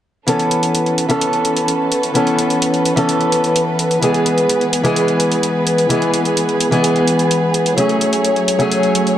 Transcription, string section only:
0.28 E3 C#4 A4 B4
4.03 B3 G#4
7.78 F#3 A3 C#5

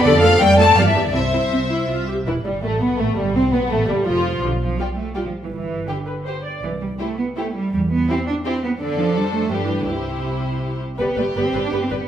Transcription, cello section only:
0.05 D3
0.23 F3
0.41 G3
0.58 A3
0.77 F3
0.86 E3
1.04 D3
1.14 C3
2.26 E3
2.45 G3
2.63 A3
2.81 B3
2.99 A3
3.17 G3
3.35 C4
3.53 B3
3.71 A3
3.89 G3
4.07 F3
4.43 D3
4.61 F3
4.78 G3
4.96 A3
5.14 G3
5.25 F3
5.43 E3
5.52 E3
5.89 D3
6.63 E3
6.81 G3
7.00 A3
7.18 B3
7.36 A3
7.54 G3
7.72 G3
7.91 B3
8.09 C4
8.27 D4
8.45 C4
8.63 B3
8.80 D3
8.99 F3
9.16 G3
9.34 A3
9.52 F3
9.63 E3
9.80 D3
9.88 C3
10.99 B3
11.17 A3
11.36 B3
11.46 C4
11.64 D4
11.71 B3
11.82 C4
12.00 B3

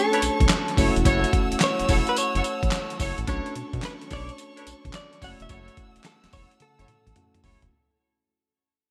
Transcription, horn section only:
0.12 D4 A4 B4 C#5
0.76 E4 F#4 A4 C#5
1.05 E4 F#4 A4 C#5
1.88 E4 F#4 A4 C#5
2.35 E4 F#4 A4 C#5
3.00 E4 F#4 A4 C#5
3.27 D4 A4 B4 C#5
4.11 D4 A4 B4 C#5
4.56 D4 A4 B4 C#5
5.21 E4 F#4 A4 C#5
5.49 E4 F#4 A4 C#5
6.32 E4 F#4 A4 C#5
6.78 E4 F#4 A4 C#5
7.44 E4 F#4 A4 C#5

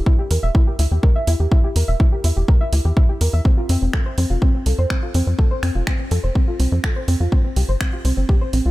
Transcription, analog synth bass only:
0.31 E2
0.43 E1
0.79 D2
0.91 E2
1.27 E2
1.40 E2
1.76 E2
1.88 E1
2.24 E2
2.36 E1
2.73 D2
2.85 E2
3.21 E2
3.33 E2
3.69 F2
3.82 F1
4.18 F2
4.30 F1
4.66 C2
4.78 F2
5.15 F2
5.27 F2
5.63 F2
5.75 F1
6.11 F2
6.24 F1
6.60 C2
6.72 F2
7.08 F2
7.20 F2
7.56 C2
7.69 G1
8.05 C2
8.17 G1
8.53 A#1
8.65 C2

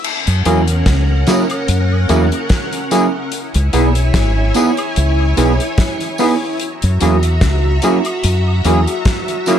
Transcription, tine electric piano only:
0.46 A#3 C#4 E4 G#4
1.27 A#3 C#4 E4 G#4
2.09 A#3 C#4 E4 G#4
2.33 E4 G#4
2.91 A#3 C#4 E4 G#4
3.73 B3 D#4 E4 G#4
4.56 B3 D#4 E4 G#4
4.79 E4 G#4
5.37 B3 D#4 E4 G#4
6.19 B3 D#4 E4 G#4
6.43 E4 G#4
7.02 A#3 C#4 E4 G#4
7.83 A#3 C#4 E4 G#4
8.65 A#3 C#4 E4 G#4
8.89 E4 G#4
9.48 A#3 C#4 E4 G#4

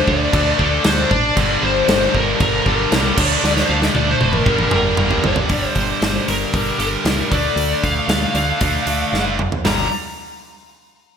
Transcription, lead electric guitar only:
0.08 D5
0.60 A4
0.85 C5
1.10 D5
1.63 C5
2.16 A#4
2.42 A#4
2.68 A#4
3.06 A4
3.19 D5
3.70 F5
3.96 D5
4.10 C5
4.21 A#4
4.73 A#4
5.26 D5
5.68 C5
5.76 C5
6.29 A#4
6.79 A#4
7.32 D5
7.84 F5
8.09 F5
8.36 F5
9.66 A#5

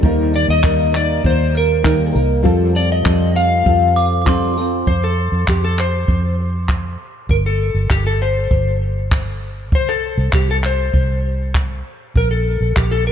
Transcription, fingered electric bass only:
0.03 D#2
0.49 D#2
1.24 D#2
2.15 C2
2.45 F2
3.06 F2
3.66 F2
4.87 F2
5.32 F2
5.48 F2
6.08 F2
7.29 G1
7.74 G1
7.90 G1
8.51 G1
9.72 C2
10.18 C2
10.33 C2
10.94 C2
12.16 A#1
12.61 A#1
12.77 A#1

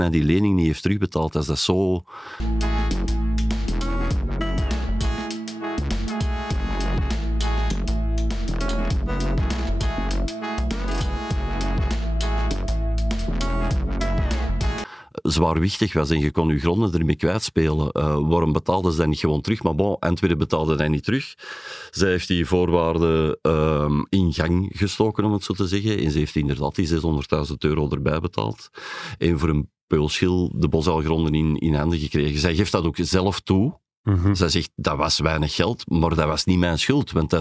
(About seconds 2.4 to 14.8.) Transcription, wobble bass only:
2.91 F#1
3.68 E1
4.11 F#1
5.78 C#2
6.51 F#1
7.70 F#1
8.48 E1
8.90 F#1
9.98 F#1
10.70 F#1
11.30 F#1
12.51 F#1
13.28 E1
13.71 F#1

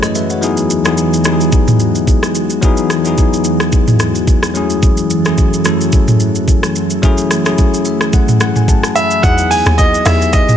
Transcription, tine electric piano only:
Already playing: F#3 A3 C#4 E4 G#4 B4 C#5
0.03 A4 D#5
0.15 B4 E5
0.30 C#5 F#5
0.41 F#3 B3 D#4 E4 G#4
0.84 F#3 B3 D#4 E4 G#4
1.24 F#3 B3 D#4 E4 G4
1.33 G#4
2.62 F#3 B3 D#4 E4 G#4
3.04 F#3 B3 D#4 E4 G#4
4.54 F#3 A3 C#4 E4 G#4
5.25 F#3 A3 C#4 E4 G#4
5.65 F#3 A3 C#4 E4 A4
7.02 F#3 A3 C#4 E4 G#4
7.45 F#3 A3 C#4 E4 G#4
7.86 E5
8.13 F#5
8.41 F#5
8.56 G#5
8.69 A5
8.96 B5
9.22 F#3 B3 D#4 E4 G#4
10.05 F#3 B3 D#4 E4 G4
10.14 G#4

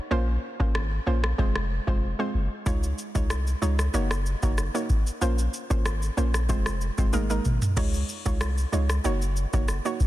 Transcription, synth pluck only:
0.11 A#3 C#4 F4 C5
0.60 A#3 C#4 F4 C5
1.06 A#3 C#4 F4 C5
1.38 G#3 C4 F4 C5
1.87 G#3 C4 F4 C5
2.19 G#3 C4 F4 C5
2.66 G#3 D#4 F4 C#5
3.15 G#3 D#4 F4 C#5
3.62 G#3 D#4 F4 C#5
3.94 A#3 D#4 F#4 C#5
4.43 A#3 D#4 F#4 C#5
4.74 A#3 D#4 F#4 C#5
5.21 A#3 C#4 F4 C5
5.70 A#3 C#4 F4 C5
6.17 A#3 C#4 F4 C5
6.49 G#3 C4 F4 C5
6.98 G#3 C4 F4 C5
7.13 G#3 A#3 D#4 A#4
7.30 G#3 A#3 D#4 A#4
7.77 G#3 D#4 F4 C#5
8.26 G#3 D#4 F4 C#5
8.72 G#3 D#4 F4 C#5
9.04 A#3 D#4 F#4 C#5
9.53 A#3 D#4 F#4 C#5
9.85 A#3 D#4 F#4 C#5

